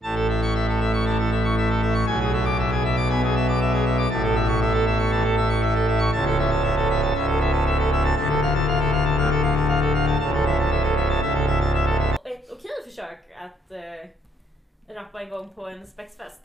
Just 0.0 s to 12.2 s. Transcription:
<<
  \new Staff \with { instrumentName = "Pipe organ" } { \time 4/4 \key a \major \tempo 4 = 118 a''16 a'16 e''16 cis'''16 e''16 a'16 e''16 cis'''16 a''16 a'16 e''16 cis'''16 e''16 a'16 e''16 cis'''16 | gis''16 gis'16 e''16 d'''16 e''16 gis'16 e''16 d'''16 gis''16 gis'16 e''16 d'''16 e''16 gis'16 e''16 d'''16 | a''16 a'16 e''16 cis'''16 e''16 a'16 e''16 cis'''16 a''16 a'16 e''16 cis'''16 e''16 a'16 e''16 cis'''16 | a''16 a'16 e''16 a''16 e''16 a'16 e''16 a''16 e''16 a'16 e''16 a''16 e''16 a'16 e''16 a''16 |
a''16 a'16 f''16 a''16 f''16 a'16 f''16 a''16 f''16 a'16 f''16 a''16 f''16 a'16 f''16 a''16 | a''16 a'16 e''16 a''16 e''16 a'16 e''16 a''16 e''16 a'16 e''16 a''16 e''16 a'16 e''16 a''16 | }
  \new Staff \with { instrumentName = "Pipe organ" } { \clef bass \time 4/4 \key a \major << { a,2 e16 r4. r16 | b,2 b16 r4. r16 | a,2 e16 r4. r16 | cis,2 cis,2 |
d,2 a,16 r4. r16 | cis,2 cis,2 | } \\ { a,,1 | b,,1 | a,,1 | cis,,2 cis,,2 |
d,,1 | cis,,2 cis,,2 | } >> }
>>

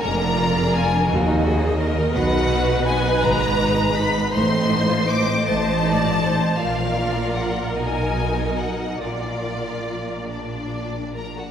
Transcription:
<<
  \new Staff \with { instrumentName = "Violin section" } { \time 6/8 \key dis \minor \tempo 4. = 53 ais''4 aes''8 r4. | \key bes \phrygian fis''4 aes''8 bes''4 ces'''8 | c'''4 d'''8 a''4. | f''4 ges''8 aes''4 fis''8 |
d''4. d''4 bes''16 ges''16 | }
  \new Staff \with { instrumentName = "Viola section" } { \time 6/8 \key dis \minor ais'4. fis'8 gis'8 ais'8 | \key bes \phrygian b'2. | c''4. c''8 d''8 c''8 | bes'2. |
d''2~ d''16 r8. | }
  \new Staff \with { instrumentName = "Violin section" } { \time 6/8 \key dis \minor << { d''4. dis''4.~ | \key bes \phrygian dis''2. | ees''2. | d''4. dis''4. |
bes'4. d'4 bes'16 ges'16 | } \\ { aes16 d'16 f'16 aes'16 f'16 d'16 ais16 dis'16 fis'16 dis'16 ais16 dis'16 | b16 dis'16 fis'16 dis'16 b16 dis'16 aes16 ces'16 ees'16 aes'16 ees'16 ces'16 | a16 c'16 ees'16 f'16 ees'16 c'16 a16 c'16 ees'16 f'16 ees'16 c'16 | f'4. dis'4. |
f'4. r4. | } >> }
  \new Staff \with { instrumentName = "Cello section" } { \clef bass \time 6/8 \key dis \minor f,4. dis,4. | \key bes \phrygian b,4. aes,4. | a,4. a,4. | bes,4. b,4. |
bes,2~ bes,8. r16 | }
  \new Staff \with { instrumentName = "Double bass section" } { \clef bass \time 6/8 \key dis \minor f,,4. dis,4. | \key bes \phrygian b,,4. aes,,4. | a,,4. a,,4. | bes,,4. b,,4. |
bes,,2~ bes,,8. r16 | }
>>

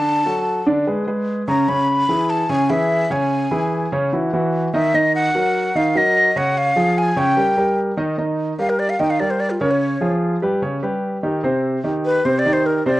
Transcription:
<<
  \new Staff \with { instrumentName = "Flute" } { \time 4/4 \key ees \mixolydian \tempo 4 = 148 a''4. r2 bes''8 | ces'''4. a''8 aes''8 fes''4 aes''8~ | aes''4. r2 e''8 | ees''8 ges''4. f''8 ees''4 ges''8 |
f''4 aes''8 g''4. r4 | \key ees \major r4 f''16 bes'16 d''16 f''16 g''16 f''16 d''16 c''16 d''16 f'16 bes'16 des''16~ | des''8. r2. r16 | r4. ces''8 \tuplet 3/2 { c''8 d''8 c''8 } bes'8 d''8 | }
  \new Staff \with { instrumentName = "Grand piano" } { \time 4/4 \key ees \mixolydian <d d' d''>8 <fis fis' a'>4 <d d' d''>8 <aes aes' ces''>8 <aes aes' ces''>4 <des des' des''>8 | <des des' des''>4 <fes fes' aes'>4 <des des' des''>8 <fes fes' aes'>4 <des des' des''>8~ | <des des' des''>8 <fes fes' aes'>4 <des des' des''>8 <e e' fis'>8 <e e' fis'>4 <ees ees' ees''>8 | <ees ees' ees''>4 <ges ges' bes'>4 <ees ees' ees''>8 <ges ges' bes'>4 <des des' des''>8~ |
<des des' des''>8 <f f' aes'>4 <des des' des''>8 <g g' bes'>8 <g g' bes'>4 <ees ees' ees''>8 | \key ees \major <ees ees' ees''>4 <g g' bes'>4 <ees ees' ees''>8 <g g' bes'>4 <des des' des''>8~ | <des des' des''>8 <f f' aes'>4 <g g' ces''>8 <des des' des''>8 <g g' b'>4 <ees ees' g'>8 | <c c' c''>4 <ees ees' g'>4 <c c' c''>8 <ees ees' g'>4 <c c' c''>8 | }
>>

